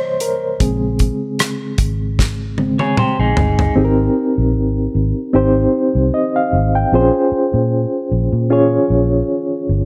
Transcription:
Already playing: reed electric piano C3 G3 A#3 C5 C#5 D#5
0.20 reed electric piano A#4, closed hi-hat
0.60 fingered electric bass A#1, reed electric piano C#3 G#3 C4 G#4, kick, closed hi-hat
0.99 kick, closed hi-hat
1.39 cross-stick, closed hi-hat
1.78 fingered electric bass G#1, kick, closed hi-hat
2.19 kick, snare
2.58 reed electric piano C#3 G#3 C4, high tom
2.79 clean electric guitar G#4 C#5, high tom
2.97 clean electric guitar G4 C5, mid tom
3.19 fingered electric bass A#1, clean electric guitar D#4 G#4
3.37 fingered electric bass G1, floor tom
3.59 floor tom
3.76 fingered electric bass G#1, reed electric piano C4 D#4 G4 G#4
3.85 reed electric piano A#4
4.38 fingered electric bass A#1
4.55 fingered electric bass G#1
4.95 fingered electric bass G#1
5.33 fingered electric bass G#1, reed electric piano C4 D#4 G4 C5
5.95 fingered electric bass C2
6.14 reed electric piano D#5
6.36 reed electric piano F5
6.53 fingered electric bass G#1
6.75 reed electric piano G5
6.92 fingered electric bass A#1, reed electric piano C4 F4 G#4 C5
6.99 reed electric piano C#4
7.32 muted fingered electric bass stroke
7.54 fingered electric bass A#2
8.12 fingered electric bass A#1
8.32 fingered electric bass A#2
8.50 reed electric piano C#4 F4 G#4 C#5
8.90 fingered electric bass A#1
9.69 fingered electric bass G1

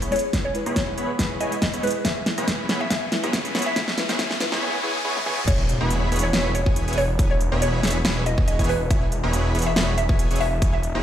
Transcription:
Already playing: riser
0.02 supersaw synth B3 E4 G#4 C#5 B5, closed hi-hat
0.11 synth keys G#3 C#4 E4 G#4, synth pluck C#5, closed hi-hat
0.16 closed hi-hat
0.19 closed hi-hat
0.33 supersaw synth B3 E4 G#4 C#5 G#5, kick, snare, closed hi-hat
0.45 synth pluck C#5
0.54 synth keys G#3 C#4 E4 B4, closed hi-hat
0.66 supersaw synth B3 E4 G#4 C#5 B5, closed hi-hat
0.76 synth pluck C#5, kick, snare, closed hi-hat
0.87 synth keys G#3 C#4 E4 B4
0.98 supersaw synth B3 E4 G#4 C#5 B5, closed hi-hat
1.18 synth keys G#3 C#4 E4 B4, supersaw synth B3 E4 G#4 C#5 B5, kick, snare, closed hi-hat
1.40 supersaw synth B3 E4 G#4 C#5 G#5, synth pluck D#5, closed hi-hat
1.51 synth keys G#3 C#4 E4 B4, closed hi-hat
1.62 synth pluck D#5, kick, snare, closed hi-hat
1.73 supersaw synth B3 E4 G#4 C#5 B5, closed hi-hat
1.82 synth keys G#3 C#4 E4 G#4, synth pluck B4, closed hi-hat
1.87 closed hi-hat
1.91 closed hi-hat
2.05 supersaw synth B3 E4 G#4 C#5 G#5, synth pluck E5, kick, snare, closed hi-hat
2.25 synth keys G#3 C#4 E4 B4, snare, closed hi-hat
2.38 supersaw synth B3 E4 G#4 C#5 B5, closed hi-hat
2.48 kick, snare, closed hi-hat
2.58 synth keys G#3 C#4 E4 B4
2.69 supersaw synth B3 E4 G#4 C#5 B5, snare, closed hi-hat
2.81 synth pluck E5
2.90 supersaw synth B3 E4 G#4 C#5 G#5, synth pluck E5, kick, snare, closed hi-hat
3.11 synth keys G#3 C#4 E4 B4, snare, closed hi-hat
3.23 supersaw synth B3 E4 G#4 C#5 B5, closed hi-hat
3.33 kick, snare, closed hi-hat
3.44 synth keys G#3 C#4 E4 B4, closed hi-hat
3.55 supersaw synth B3 E4 G#4 C#5 B5, snare, closed hi-hat
3.59 closed hi-hat
3.62 closed hi-hat
3.66 synth pluck E5
3.76 supersaw synth B3 E4 G#4 C#5 G#5, synth pluck E5, kick, snare, closed hi-hat
3.88 snare
3.97 synth keys G#3 C#4 E4 B4, snare, closed hi-hat
4.09 supersaw synth B3 E4 G#4 C#5 B5, snare, closed hi-hat
4.19 supersaw synth B3 E4 G#4 C#5 G#5, synth pluck E5, kick, snare, closed hi-hat
4.31 snare
4.39 synth keys G#3 C#4 E4 B4, snare, closed hi-hat
4.52 supersaw synth B3 E4 G#4 C#5 B5, snare
4.62 supersaw synth B3 E4 G#4 C#5 G#5
4.83 supersaw synth B3 E4 G#4 C#5 G#5
5.05 supersaw synth B3 E4 G#4 C#5 G#5
5.16 high tom
5.26 supersaw synth B3 E4 G#4 C#5 G#5, mid tom
5.38 mid tom
5.48 detuned saw bass E1, supersaw synth B3 E4 G#4 C#5 G#5, synth pluck C#5, kick, closed hi-hat, crash, impact
5.69 closed hi-hat
5.81 detuned saw bass E1, supersaw synth B3 E4 G#4 C#5 B5
5.90 closed hi-hat
6.12 detuned saw bass E1, supersaw synth B3 E4 G#4 C#5 B5, closed hi-hat
6.16 closed hi-hat
6.19 closed hi-hat
6.23 synth pluck C#5
6.33 detuned saw bass E1, supersaw synth B3 E4 G#4 C#5 B5, snare, closed hi-hat
6.55 synth pluck C#5, closed hi-hat
6.66 detuned saw bass E1, supersaw synth B3 E4 G#4 C#5 G#5, kick
6.76 closed hi-hat
6.88 detuned saw bass E1, supersaw synth B3 E4 G#4 C#5 G#5, closed hi-hat
6.93 closed hi-hat
6.98 synth pluck C#5, open hi-hat
7.19 detuned saw bass E1, supersaw synth B3 E4 G#4 C#5 G#5, kick, closed hi-hat
7.31 synth pluck C#5
7.41 closed hi-hat
7.52 detuned saw bass E1, supersaw synth B3 E4 G#4 C#5 B5
7.62 synth pluck C#5, closed hi-hat
7.83 detuned saw bass E1, supersaw synth B3 E4 G#4 C#5 B5, snare, closed hi-hat
7.87 closed hi-hat
7.90 closed hi-hat
8.05 detuned saw bass E1, supersaw synth B3 E4 G#4 C#5 B5, snare, closed hi-hat
8.26 synth pluck D#5, closed hi-hat
8.38 detuned saw bass E1, supersaw synth B3 E4 G#4 C#5 G#5, kick
8.48 synth pluck D#5, closed hi-hat
8.59 detuned saw bass E1, supersaw synth B3 E4 G#4 C#5 G#5, kick, closed hi-hat
8.64 closed hi-hat
8.69 synth pluck B4, open hi-hat
8.90 detuned saw bass E1, supersaw synth B3 E4 G#4 C#5 G#5, synth pluck E5, kick, closed hi-hat
9.12 closed hi-hat
9.23 detuned saw bass E1, supersaw synth B3 E4 G#4 C#5 B5
9.33 closed hi-hat
9.55 detuned saw bass E1, supersaw synth B3 E4 G#4 C#5 B5, closed hi-hat
9.59 closed hi-hat
9.62 closed hi-hat
9.66 synth pluck E5
9.76 detuned saw bass E1, supersaw synth B3 E4 G#4 C#5 B5, snare, closed hi-hat
9.98 synth pluck E5, closed hi-hat
10.09 detuned saw bass E1, supersaw synth B3 E4 G#4 C#5 G#5, kick
10.19 closed hi-hat
10.31 detuned saw bass E1, supersaw synth B3 E4 G#4 C#5 G#5, closed hi-hat
10.36 closed hi-hat
10.40 synth pluck E5, open hi-hat
10.62 detuned saw bass E1, supersaw synth B3 E4 G#4 C#5 G#5, kick, closed hi-hat
10.73 synth pluck E5
10.83 closed hi-hat
10.95 detuned saw bass E1, supersaw synth B3 E4 G#4 C#5 B5

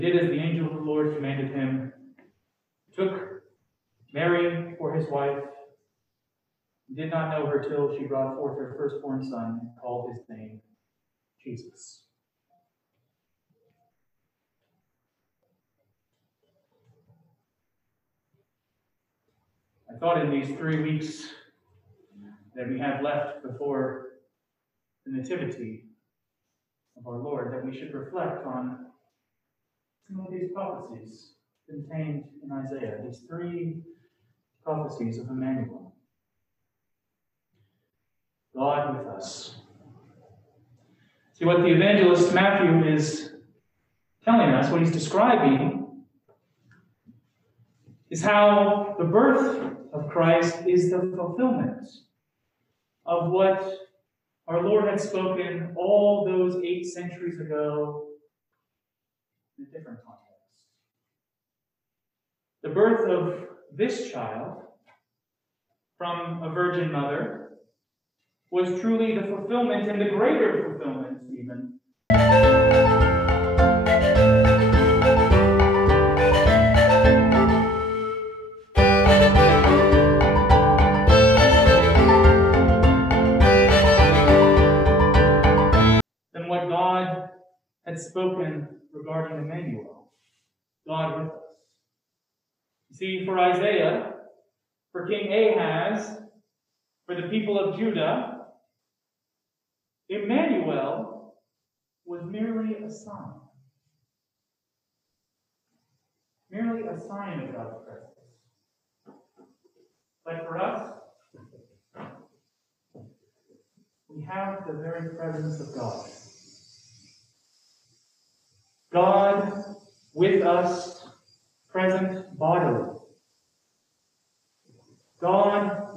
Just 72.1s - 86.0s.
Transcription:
Already playing: nylon-string guitar A2
72.14 charango E4 A4 E5 A5, pan flute D5, bombo rim, bombo low
72.29 charango E4 A4 A5, pan flute C5
72.42 nylon-string guitar E3 A3 C4, charango E4 A4 C5 E5 A5, bombo low
72.71 charango E4 A4 E5 A5, pan flute C5, bombo rim
72.85 charango E4 A4 A5, pan flute A4, bombo low
73.00 nylon-string guitar F2, charango A4 C5 F5, bombo low
73.29 charango A4 C5 F5, bombo rim, bombo low
73.44 charango C5 F5
73.57 nylon-string guitar F3 A3 C4, charango A4 C5 F5, bombo low
73.86 charango A4 C5 F5, pan flute E5, bombo rim
74.00 charango C5 F5, pan flute D5, bombo low
74.15 nylon-string guitar A2, charango E4 A4 C5 E5 A5, pan flute C5, bombo low
74.43 charango E4 A4 E5 A5, pan flute C5, bombo rim, bombo low
74.58 charango E4 A4 A5, pan flute A4
74.72 nylon-string guitar E3 A3 C4, charango E4 A4 C5 E5 A5, pan flute A4, bombo low
75.01 charango E4 A4 E5 A5, pan flute C5, bombo rim
75.16 charango E4 A4 A5, pan flute A4, bombo low
75.30 nylon-string guitar G2, charango G4 B4 D5 G5 B5, pan flute G4, bombo low
75.60 charango B4 D5 G5 B5, bombo rim, bombo low
75.74 charango B4 D5 B5
75.86 nylon-string guitar D3 G3 B3, charango G4 B4 D5 G5 B5, bombo low
76.17 pan flute B4, charango B4 D5 G5 B5, bombo rim
76.31 charango B4 D5 B5, pan flute D5, bombo low
76.45 nylon-string guitar A2, charango E4 A4 C5 E5 A5, pan flute E5, bombo low
76.74 charango E4 A4 E5 A5, pan flute D5, bombo rim, bombo low
76.89 charango E4 A4 A5, pan flute C5
77.03 nylon-string guitar E3 A3 C4, charango E4 A4 C5 E5 A5, bombo low
77.30 charango E4 E5, pan flute G4 A4, bombo rim
77.34 charango A4 A5
77.47 charango E4 A4 A5, pan flute A4, bombo low
78.76 nylon-string guitar G2, violin G4, charango G4 B4 D5 G5 B5, pan flute B4, bombo low
79.06 nylon-string guitar D3 G3 B3, violin A4, charango B4 D5 G5 B5, pan flute D5, bombo rim, bombo low
79.20 violin A4, charango B4 D5 B5, pan flute D5, bombo low
79.34 nylon-string guitar D3, charango G4 B4 D5 G5 B5, violin G4, pan flute B4, bombo low
79.49 violin E4, pan flute A4
79.63 nylon-string guitar D3 G3 B3, violin D4, pan flute G4, charango B4 D5 G5 B5, bombo rim, bombo low
79.78 charango B4 D5 B5
79.91 nylon-string guitar D3, charango G4 B4 D5 G5 B5, bombo low
80.21 nylon-string guitar D3 G3 B3, charango B4 D5 G5 B5, bombo rim, bombo low
80.35 charango B4 D5 B5, bombo low
80.49 nylon-string guitar D3, charango G4 B4 D5 G5 B5, bombo low
80.79 nylon-string guitar D3 G3 B3, charango B4 D5 G5 B5, bombo rim, bombo low
80.94 charango B4 D5 B5
81.07 nylon-string guitar A2, charango E4 A4 C5 E5 A5, violin A4, pan flute C5, bombo low
81.37 nylon-string guitar E3 A3 C4, charango E4 A4 E5 A5, violin A4, pan flute D5, bombo rim, bombo low
81.49 charango E4 A4 A5, violin A4, pan flute D5, bombo low
81.65 nylon-string guitar E2, charango E4 A4 C5 E5 A5, violin A4, pan flute C5, bombo low
81.79 violin E4, pan flute A4
81.94 nylon-string guitar E3 A3 C4, violin C4, charango E4 A4 E5 A5, pan flute G4, bombo rim, bombo low
82.08 charango E4 A4 A5
82.23 nylon-string guitar F2, charango A4 C5 F5, bombo low
82.52 nylon-string guitar F3 A3 C4, charango A4 C5 F5, bombo rim, bombo low
82.68 charango C5 F5, bombo low
82.83 nylon-string guitar C3, charango A4 C5 F5, bombo low
83.11 nylon-string guitar F3 A3 C4, charango A4 C5 F5, bombo rim, bombo low
83.25 charango C5 F5
83.40 nylon-string guitar G2, charango G4 B4 D5 G5 B5, violin G4, pan flute B4, bombo low
83.69 nylon-string guitar D3 G3 B3, violin A4, charango B4 D5 G5 B5, pan flute D5, bombo rim, bombo low
83.83 violin A4, charango B4 D5 B5, pan flute D5, bombo low
83.98 nylon-string guitar D3, violin G4, charango G4 B4 D5 G5 B5, pan flute B4, bombo low
84.11 violin E4, pan flute A4
84.25 nylon-string guitar D3 G3 B3, violin D4, pan flute G4, charango B4 D5 G5 B5, bombo rim, bombo low
84.42 charango B4 D5 B5
84.56 nylon-string guitar D3, charango G4 B4 D5 G5 B5, bombo low
84.85 nylon-string guitar D3 G3 B3, charango B4 D5 G5 B5, bombo low
85.00 charango B4 D5 B5, bombo low
85.14 nylon-string guitar D3, charango G4 B4 D5 G5 B5, bombo low
85.43 nylon-string guitar D3 G3 B3, charango B4 D5 G5 B5, bombo rim, bombo low
85.58 charango B4 D5 B5
85.72 nylon-string guitar A2, charango E4 A4 C5 E5 A5, violin E4, pan flute A4, bombo low

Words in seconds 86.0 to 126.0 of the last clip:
than what God had spoken regarding Emmanuel, God with us. You see, for Isaiah, for King Ahaz, for the people of Judah, Emmanuel was merely a sign. Merely a sign of God's presence. But for us, we have the very presence of God. God with us, present bodily. God